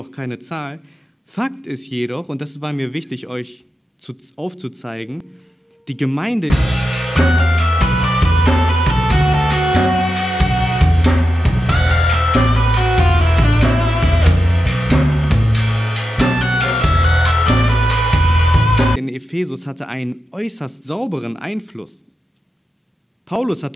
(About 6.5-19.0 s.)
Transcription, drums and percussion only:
6.52 kick loud
6.52 crash loud
6.93 ride medium
7.17 snare loud
7.17 ride medium
7.58 ride medium
7.80 kick loud
7.80 ride medium
8.22 kick loud
8.22 ride medium
8.45 snare loud
8.45 ride medium
8.86 kick loud
8.86 ride medium
9.10 kick loud
9.10 ride medium
9.50 ride medium
9.74 snare loud
9.74 ride medium
10.16 ride medium
10.40 kick loud
10.40 ride loud
10.81 kick loud
10.81 ride medium
11.04 snare loud
11.04 ride medium
11.45 kick loud
11.45 ride medium
11.69 kick loud
11.69 crash loud
12.09 ride medium
12.34 snare loud
12.34 ride medium
12.74 ride medium
12.98 kick loud
12.98 ride medium
13.38 kick loud
13.38 ride medium
13.61 snare loud
13.61 ride medium
14.03 kick loud
14.03 snare soft
14.03 ride medium
14.26 kick loud
14.26 ride medium
14.67 ride medium
14.90 snare loud
14.90 ride medium
15.31 kick loud
15.31 ride medium
15.55 ride medium
15.96 ride medium
16.19 snare loud
16.19 ride medium
16.61 snare soft
16.61 ride medium
16.84 kick loud
16.84 crash medium
17.25 ride medium
17.48 snare loud
17.48 ride loud
17.90 ride medium
18.13 kick medium
18.13 ride loud
18.54 kick loud
18.54 ride medium
18.77 snare medium
18.77 ride medium

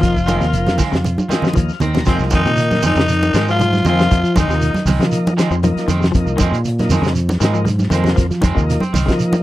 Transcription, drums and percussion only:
0.02 kick medium
0.02 snare soft
0.02 closed hi-hat medium
0.02 high conga soft
0.02 shekere medium
0.16 kick medium
0.16 shekere soft
0.28 snare soft
0.28 closed hi-hat medium
0.28 high conga medium
0.28 shekere medium
0.41 snare soft
0.41 closed hi-hat soft
0.41 shekere soft
0.53 closed hi-hat medium
0.53 high conga soft
0.53 shekere medium
0.67 snare medium
0.67 closed hi-hat soft
0.67 high conga medium
0.67 shekere soft
0.78 kick medium
0.78 open hi-hat medium
0.78 low conga medium
0.78 shekere medium
0.93 snare medium
0.93 closed hi-hat soft
0.93 shekere soft
1.04 closed hi-hat medium
1.04 high conga medium
1.04 shekere loud
1.18 high conga medium
1.18 shekere soft
1.29 closed hi-hat medium
1.29 high conga medium
1.29 shekere medium
1.33 snare medium
1.42 low conga medium
1.42 shekere soft
1.47 snare medium
1.53 kick medium
1.53 low conga medium
1.53 shekere medium
1.58 closed hi-hat medium
1.69 snare soft
1.69 shekere soft
1.80 closed hi-hat medium
1.80 low conga loud
1.80 shekere medium
1.94 snare medium
1.94 closed hi-hat soft
1.94 low conga medium
1.94 shekere soft
2.05 kick medium
2.05 closed hi-hat medium
2.05 high conga soft
2.05 shekere medium
2.19 snare soft
2.19 shekere soft
2.31 kick medium
2.31 closed hi-hat medium
2.31 high conga medium
2.31 shekere medium
2.45 closed hi-hat soft
2.45 shekere soft
2.57 closed hi-hat medium
2.57 high conga soft
2.57 shekere loud
2.71 snare soft
2.71 closed hi-hat soft
2.71 high conga medium
2.71 shekere soft
2.82 open hi-hat medium
2.82 low conga medium
2.82 shekere medium
2.96 snare medium
2.96 closed hi-hat soft
2.96 shekere soft
3.08 closed hi-hat medium
3.08 shekere medium
3.22 closed hi-hat soft
3.22 high conga medium
3.22 shekere soft
3.34 snare medium
3.34 closed hi-hat medium
3.34 shekere medium
3.48 shekere soft
3.60 closed hi-hat medium
3.60 high conga medium
3.60 shekere medium
3.73 snare soft
3.73 high conga medium
3.73 shekere soft
3.85 closed hi-hat medium
3.85 low conga medium
3.85 shekere medium
3.99 snare medium
3.99 closed hi-hat soft
3.99 shekere soft
4.10 kick loud
4.10 closed hi-hat medium
4.10 high conga soft
4.10 shekere medium
4.25 closed hi-hat soft
4.25 shekere soft
4.36 kick medium
4.36 snare soft
4.36 closed hi-hat medium
4.36 high conga loud
4.36 shekere medium
4.50 snare soft
4.50 shekere soft
4.62 closed hi-hat medium
4.62 high conga soft
4.62 shekere medium
4.74 snare soft
4.74 closed hi-hat soft
4.74 high conga medium
4.74 shekere soft
4.86 open hi-hat medium
4.86 high conga medium
4.86 low conga medium
4.86 shekere medium
5.01 snare medium
5.01 closed hi-hat soft
5.01 shekere soft
5.12 closed hi-hat medium
5.12 high conga soft
5.12 shekere medium
5.27 closed hi-hat soft
5.27 high conga medium
5.27 shekere soft
5.38 snare medium
5.38 closed hi-hat medium
5.38 shekere medium
5.51 shekere soft
5.63 closed hi-hat medium
5.63 high conga medium
5.63 shekere medium
5.77 snare soft
5.77 closed hi-hat soft
5.77 shekere soft
5.88 closed hi-hat medium
5.88 low conga medium
5.88 shekere medium
6.02 snare medium
6.02 shekere soft
6.14 kick loud
6.14 closed hi-hat medium
6.14 shekere loud
6.27 shekere soft
6.38 kick medium
6.38 closed hi-hat medium
6.38 high conga loud
6.38 shekere medium
6.54 closed hi-hat soft
6.54 shekere soft
6.65 closed hi-hat medium
6.65 high conga soft
6.65 shekere medium
6.79 snare soft
6.79 closed hi-hat soft
6.79 high conga medium
6.79 shekere soft
6.90 open hi-hat medium
6.90 high conga medium
6.90 low conga medium
6.90 shekere medium
7.04 snare medium
7.04 closed hi-hat soft
7.04 shekere soft
7.15 closed hi-hat medium
7.15 high conga soft
7.15 shekere medium
7.29 snare soft
7.29 closed hi-hat soft
7.29 high conga loud
7.29 shekere soft
7.41 snare medium
7.41 closed hi-hat medium
7.41 shekere medium
7.54 shekere soft
7.65 closed hi-hat medium
7.65 high conga medium
7.65 shekere medium
7.79 snare soft
7.79 high conga medium
7.79 shekere soft
7.90 closed hi-hat medium
7.90 low conga medium
7.90 shekere medium
8.04 snare medium
8.04 closed hi-hat soft
8.04 low conga medium
8.04 shekere soft
8.16 kick medium
8.16 snare soft
8.16 closed hi-hat medium
8.16 high conga soft
8.16 shekere medium
8.31 snare soft
8.31 closed hi-hat soft
8.31 shekere soft
8.42 kick medium
8.42 closed hi-hat medium
8.42 high conga loud
8.42 shekere medium
8.57 kick medium
8.57 shekere soft
8.68 snare soft
8.68 closed hi-hat medium
8.68 high conga soft
8.68 shekere loud
8.80 closed hi-hat soft
8.80 high conga medium
8.80 shekere soft
8.94 open hi-hat medium
8.94 high conga medium
8.94 low conga medium
8.94 shekere medium
9.08 kick medium
9.08 snare medium
9.08 closed hi-hat soft
9.08 shekere soft
9.20 closed hi-hat medium
9.20 high conga soft
9.20 shekere loud
9.33 closed hi-hat soft
9.33 high conga medium
9.33 shekere soft

